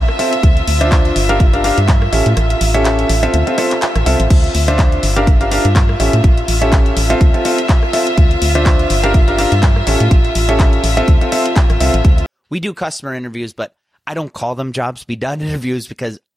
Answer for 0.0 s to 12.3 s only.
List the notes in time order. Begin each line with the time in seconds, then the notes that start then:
Already playing: F4 E5
0.08 cross-stick
0.19 C4 F4 A4 E5, open hi-hat
0.33 closed hi-hat
0.43 D2, kick, closed hi-hat
0.57 closed hi-hat
0.67 D2, open hi-hat
0.81 D4 F4 C5 E5, closed hi-hat
0.92 kick, clap, closed hi-hat
1.05 closed hi-hat
1.16 G1, open hi-hat
1.29 D4 G4 A#4 F5, closed hi-hat
1.40 kick, closed hi-hat
1.53 D4 G4 A#4 F5, closed hi-hat
1.64 D4 G4 A#4 F5, open hi-hat
1.78 G2, closed hi-hat
1.88 kick, clap, closed hi-hat
2.02 cross-stick
2.13 A1 C#4 G4 A4 E5, open hi-hat
2.26 A2, closed hi-hat
2.37 A1, cross-stick, closed hi-hat
2.50 closed hi-hat
2.61 A1, open hi-hat
2.74 C#4 G4 A4 E5, closed hi-hat
2.85 clap, closed hi-hat
2.99 closed hi-hat
3.09 A1, open hi-hat
3.23 C4 F4 A4 E5, closed hi-hat
3.34 D2, closed hi-hat
3.47 C4 F4 A4 E5, closed hi-hat
3.58 C4 F4 A4 E5, cross-stick, open hi-hat
3.71 clap, closed hi-hat
3.82 clap, closed hi-hat
3.95 A1, cross-stick, closed hi-hat
4.06 C2 C4 F4 A4 E5, open hi-hat
4.20 A1, closed hi-hat
4.30 D2 F4 E5, kick, closed hi-hat, crash
4.44 closed hi-hat
4.55 D2, open hi-hat
4.68 D4 F4 C5 E5, closed hi-hat
4.79 kick, clap, closed hi-hat
4.92 closed hi-hat
5.03 G1, open hi-hat
5.16 D4 G4 A#4 F5, closed hi-hat
5.27 kick, closed hi-hat
5.41 D4 G4 A#4 F5, closed hi-hat
5.51 D4 G4 A#4 F5, open hi-hat
5.65 G2, closed hi-hat
5.76 kick, clap, closed hi-hat
5.89 cross-stick
6.00 A1 C#4 G4 A4 E5, open hi-hat
6.13 A2, closed hi-hat
6.24 A1, kick, closed hi-hat
6.38 closed hi-hat
6.48 A1, open hi-hat
6.62 C#4 G4 A4 E5, closed hi-hat
6.72 kick, clap, closed hi-hat
6.86 closed hi-hat
6.97 A1, open hi-hat
7.10 C4 F4 A4 E5, closed hi-hat
7.21 D2, kick, closed hi-hat
7.34 C4 F4 A4 E5, closed hi-hat
7.45 C4 F4 A4 E5, open hi-hat
7.58 closed hi-hat
7.69 kick, clap, closed hi-hat
7.83 cross-stick
7.93 C4 F4 A4 E5, open hi-hat
8.07 closed hi-hat
8.17 D2, kick, closed hi-hat
8.31 closed hi-hat
8.42 D2, open hi-hat
8.55 D4 F4 C5 E5, closed hi-hat
8.66 kick, clap, closed hi-hat
8.79 closed hi-hat
8.90 G1, open hi-hat
9.03 D4 G4 A#4 F5, closed hi-hat
9.14 kick, closed hi-hat
9.28 D4 G4 A#4 F5, closed hi-hat
9.38 D4 G4 A#4 F5, open hi-hat
9.52 G2, closed hi-hat
9.63 kick, clap, closed hi-hat
9.76 cross-stick
9.87 A1 C#4 G4 A4 E5, open hi-hat
10.00 A2, closed hi-hat
10.11 A1, kick, closed hi-hat
10.25 closed hi-hat
10.35 A1, open hi-hat
10.49 C#4 G4 A4 E5, closed hi-hat
10.59 kick, clap, closed hi-hat
10.73 closed hi-hat
10.84 A1, open hi-hat
10.97 C4 F4 A4 E5, closed hi-hat
11.08 D2, kick, closed hi-hat
11.21 C4 F4 A4 E5, closed hi-hat
11.32 C4 F4 A4 E5, open hi-hat
11.46 closed hi-hat
11.56 kick, clap, closed hi-hat
11.70 A1, cross-stick, closed hi-hat
11.80 C2 C4 F4 A4 E5, open hi-hat
11.94 A1, closed hi-hat
12.05 D2, kick, closed hi-hat
12.18 closed hi-hat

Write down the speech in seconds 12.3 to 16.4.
we do customer interviews, but I don't call them jobs be done interviews because